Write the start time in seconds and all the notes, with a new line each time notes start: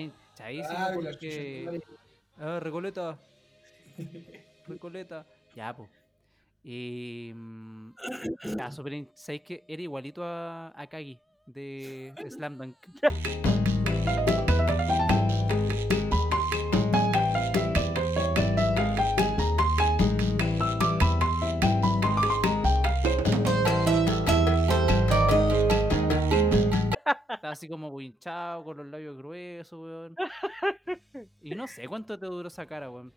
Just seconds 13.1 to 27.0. Already playing: D#2
13.25 C4 D#4 G#4, high bongo, high conga, high timbale, claves
13.44 A1 D#3 G#3 C4 D#4 G#4, high bongo, low bongo, high conga, low timbale, short guiro
13.66 high conga, high timbale, short guiro
13.86 E3 G3 C4 E4, high bongo, high timbale, long guiro, claves
14.06 G3 C4 E4 F5, high conga
14.17 D#5
14.26 E3 G3 C4 E4 E5, high bongo, high conga, high timbale, short guiro
14.38 G4
14.48 E2 G3 C4 E4 B4, high conga, low conga, high timbale, short guiro, claves
14.59 E5
14.68 D5, muted nylon-string guitar stroke, high bongo, high conga, low conga, high timbale, long guiro
14.79 F5
14.88 G3 C4 E4 G5, high conga
14.99 A5
15.08 G#1 E3 G3 C4 E4 G5, high bongo, low bongo, high conga, high timbale, low timbale, short guiro, claves
15.29 short guiro
15.49 D#3 G#3 C4 D#4 G#4, high bongo, high conga, high timbale, long guiro
15.70 C4 D#4 G#4, high bongo, high conga, high timbale
15.90 D#3 G#3 C4 D#4 G#4, high bongo, high conga, high timbale, short guiro, claves
16.11 D#2 C4 D#4 G#4 B5, high bongo, high conga, short guiro
16.31 C6, muted nylon-string guitar stroke, high bongo, high conga, high timbale, long guiro
16.52 C4 D#4 G#4, high bongo, high conga, high timbale, claves
16.72 A1 D#3 G#3 C4 D#4 G#4, high bongo, low bongo, high conga, high timbale, short guiro
16.93 G#5, high conga, low timbale, short guiro
17.14 E3 G3 C4 E4 G5, high bongo, high timbale, long guiro, claves
17.34 G3 C4 E4 F5, high conga
17.54 E3 G3 C4 E4 E5, high bongo, high conga, high timbale, short guiro
17.75 E2 G3 C4 E4 D5, high conga, low conga, high timbale, short guiro, claves
17.96 C5, muted nylon-string guitar stroke, high bongo, high conga, high timbale, long guiro
18.16 G3 C4 E4 C#5, high conga
18.36 G#1 E3 G3 C4 E4 D5, high bongo, low bongo, high conga, high timbale, short guiro, claves
18.57 E5, high conga, short guiro
18.77 D#3 G#3 C4 D#4 G#4 F5, high bongo, high conga, high timbale, long guiro
18.97 C4 D#4 G#4 G5, high bongo, high conga, high timbale
19.17 D#3 G#3 C4 D#4 G#4 G#5, high bongo, high conga, high timbale, short guiro, claves
19.38 D#2 C4 D#4 G#4 A#5, high bongo, high conga, short guiro
19.58 C6, muted nylon-string guitar stroke, high bongo, high conga, high timbale, long guiro
19.78 C4 D#4 G#4 G#5, high bongo, high conga, high timbale, claves
19.99 A1 D#3 G#3 C4 D#4 G#4, high bongo, low bongo, high conga, short guiro
20.19 high conga, high timbale, short guiro
20.39 E3 G3 C4 E4, high bongo, high conga, high timbale, long guiro, claves
20.60 G3 C4 E4 E6, high conga
20.81 E3 G3 C4 E4 D6, high bongo, high conga, high timbale, short guiro
21.00 E2 G3 C4 E4 B5, high conga, low conga, high timbale, short guiro, claves
21.21 C6, muted nylon-string guitar stroke, high bongo, high conga, low conga, high timbale, long guiro
21.41 G3 C4 E4 E5, high conga
21.62 G#1 E3 G3 C4 E4 G5, high bongo, low bongo, high conga, high timbale, short guiro, claves
21.83 B5, high conga, short guiro
22.02 D#3 G#3 C4 D#4 G#4 C6, high bongo, high conga, high timbale, long guiro
22.17 D6
22.23 C4 D#4 G#4, high bongo, high conga, high timbale
22.30 C6
22.44 D#3 G#3 C4 D#4 G#4 A#5, high bongo, high conga, high timbale, short guiro, claves
22.64 C2 C4 D#4 G#4 G5, high bongo, high conga, short guiro
22.84 F5, muted nylon-string guitar stroke, high bongo, high conga, high timbale, long guiro
23.04 C4 D#4 G#4 C5, high bongo, high conga, high timbale, claves
23.19 high timbale
23.25 A1 D#3 G#3 C4 D#4 G#4, high bongo, low bongo, high conga, short guiro
23.32 low timbale
23.45 C5, high conga, low timbale, short guiro
23.65 E3 G3 C4 E4 C5, cowbell, high conga, low agogo, long guiro, claves
23.86 E3 E4 E5, high conga, low agogo
24.07 G3 G4 A4, cowbell, high conga, short guiro
24.27 E2 E3 G3 C4 E4 E5, cowbell, high conga, low conga, low agogo, short guiro, claves
24.47 muted nylon-string guitar stroke, cowbell, high conga, long guiro
24.68 G3 C4 E4 G4 A4 C5, high conga, low agogo
24.88 G#1 E3 G3 C4 E4, cowbell, high conga, low agogo, short guiro, claves
25.08 D#3 D#4 D5 D#5, cowbell, short guiro
25.29 D#3 G#3 C4 D#4 G#4 D#5, cowbell, high conga, low agogo, long guiro
25.50 G#3 G#4 C5, high conga, low agogo
25.70 cowbell, high conga, low agogo, short guiro, claves
25.90 D#2 D#3 G#3 C4 D#4 G#4 D#5, cowbell, high conga, short guiro
26.10 D#3 D#4 D#5, muted nylon-string guitar stroke, cowbell, high conga, low agogo, long guiro
26.31 G#3 C4 D#4 G#4 C5, high conga, low agogo, claves
26.51 A1 G#3 C4 D#4 G#4, cowbell, high conga, low timbale, short guiro
26.72 cowbell, high conga, low agogo, short guiro
26.92 E3, low agogo